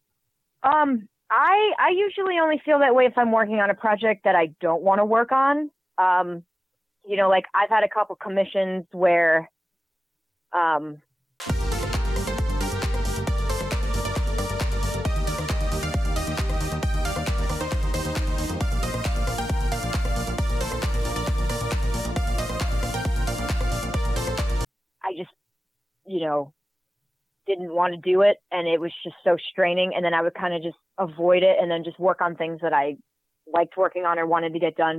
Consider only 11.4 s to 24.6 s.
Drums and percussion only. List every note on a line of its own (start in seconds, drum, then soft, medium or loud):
11.49 kick loud
11.49 cross-stick medium
11.49 closed hi-hat medium
11.49 crash loud
11.61 closed hi-hat medium
11.72 open hi-hat loud
11.83 cross-stick medium
11.83 closed hi-hat medium
11.94 kick loud
11.94 clap loud
11.94 closed hi-hat medium
12.05 closed hi-hat medium
12.16 cross-stick medium
12.16 open hi-hat medium
12.27 closed hi-hat medium
12.38 kick loud
12.38 closed hi-hat medium
12.50 closed hi-hat medium
12.61 open hi-hat loud
12.72 closed hi-hat medium
12.83 kick loud
12.83 clap loud
12.83 closed hi-hat medium
12.94 cross-stick medium
12.94 closed hi-hat medium
13.05 open hi-hat medium
13.16 closed hi-hat medium
13.27 kick loud
13.27 closed hi-hat medium
13.38 closed hi-hat medium
13.50 open hi-hat loud
13.61 cross-stick medium
13.61 closed hi-hat medium
13.72 kick loud
13.72 clap loud
13.72 closed hi-hat medium
13.83 closed hi-hat medium
13.94 open hi-hat loud
14.05 closed hi-hat medium
14.16 kick loud
14.16 clap medium
14.16 closed hi-hat medium
14.27 closed hi-hat medium
14.38 cross-stick medium
14.38 open hi-hat loud
14.50 closed hi-hat medium
14.61 kick loud
14.61 clap loud
14.61 closed hi-hat medium
14.72 closed hi-hat medium
14.83 open hi-hat medium
14.94 closed hi-hat medium
15.05 kick loud
15.05 cross-stick medium
15.05 closed hi-hat medium
15.16 closed hi-hat medium
15.27 open hi-hat loud
15.38 cross-stick medium
15.38 closed hi-hat medium
15.50 kick loud
15.50 clap loud
15.50 closed hi-hat medium
15.61 closed hi-hat medium
15.72 open hi-hat loud
15.83 closed hi-hat medium
15.94 kick loud
15.94 closed hi-hat medium
16.05 closed hi-hat medium
16.16 open hi-hat loud
16.27 closed hi-hat medium
16.38 kick loud
16.38 clap loud
16.38 closed hi-hat medium
16.49 cross-stick medium
16.49 closed hi-hat medium
16.61 open hi-hat medium
16.72 closed hi-hat medium
16.83 kick loud
16.83 closed hi-hat medium
16.94 closed hi-hat medium
17.05 open hi-hat loud
17.16 cross-stick medium
17.16 closed hi-hat medium
17.27 kick loud
17.27 clap loud
17.27 closed hi-hat medium
17.38 closed hi-hat soft
17.49 cross-stick medium
17.49 open hi-hat medium
17.61 closed hi-hat medium
17.72 kick loud
17.72 clap medium
17.72 closed hi-hat medium
17.83 closed hi-hat soft
17.94 cross-stick medium
17.94 open hi-hat loud
18.05 closed hi-hat medium
18.16 kick loud
18.16 clap loud
18.16 closed hi-hat medium
18.27 closed hi-hat medium
18.38 open hi-hat medium
18.49 closed hi-hat soft
18.61 kick loud
18.61 cross-stick medium
18.61 closed hi-hat medium
18.72 closed hi-hat medium
18.83 open hi-hat loud
18.94 cross-stick medium
18.94 closed hi-hat medium
19.05 kick loud
19.05 clap loud
19.05 closed hi-hat medium
19.16 closed hi-hat medium
19.27 cross-stick medium
19.27 open hi-hat medium
19.38 closed hi-hat medium
19.49 kick loud
19.49 closed hi-hat medium
19.61 closed hi-hat medium
19.72 open hi-hat loud
19.83 closed hi-hat medium
19.94 kick loud
19.94 clap loud
19.94 closed hi-hat medium
20.05 cross-stick medium
20.05 closed hi-hat medium
20.16 open hi-hat medium
20.27 closed hi-hat medium
20.38 kick loud
20.38 closed hi-hat medium
20.50 closed hi-hat medium
20.61 open hi-hat loud
20.72 cross-stick medium
20.72 closed hi-hat medium
20.83 kick loud
20.83 clap loud
20.83 closed hi-hat medium
20.94 closed hi-hat medium
21.05 open hi-hat medium
21.16 closed hi-hat medium
21.27 kick loud
21.27 clap medium
21.27 closed hi-hat medium
21.38 closed hi-hat medium
21.49 cross-stick medium
21.49 open hi-hat loud
21.61 closed hi-hat medium
21.72 kick loud
21.72 clap loud
21.72 closed hi-hat medium
21.83 closed hi-hat medium
21.94 open hi-hat medium
22.05 closed hi-hat medium
22.16 kick loud
22.16 cross-stick medium
22.16 closed hi-hat medium
22.27 closed hi-hat medium
22.38 open hi-hat loud
22.49 cross-stick medium
22.49 closed hi-hat medium
22.61 kick loud
22.61 clap loud
22.61 closed hi-hat medium
22.72 closed hi-hat medium
22.83 cross-stick medium
22.83 open hi-hat medium
22.94 closed hi-hat medium
23.05 kick loud
23.05 closed hi-hat medium
23.16 closed hi-hat medium
23.27 open hi-hat loud
23.38 closed hi-hat medium
23.50 kick loud
23.50 clap loud
23.50 closed hi-hat medium
23.61 cross-stick medium
23.61 closed hi-hat medium
23.72 open hi-hat medium
23.83 closed hi-hat medium
23.94 kick loud
23.94 cross-stick medium
23.94 closed hi-hat medium
24.05 closed hi-hat medium
24.16 open hi-hat loud
24.27 cross-stick medium
24.27 closed hi-hat medium
24.38 kick loud
24.38 clap loud
24.38 closed hi-hat medium
24.50 closed hi-hat medium
24.61 open hi-hat medium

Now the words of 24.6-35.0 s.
I just, you know, didn't want to do it and it was just so straining. And then I would kind of just avoid it and then just work on things that I liked working on or wanted to get done.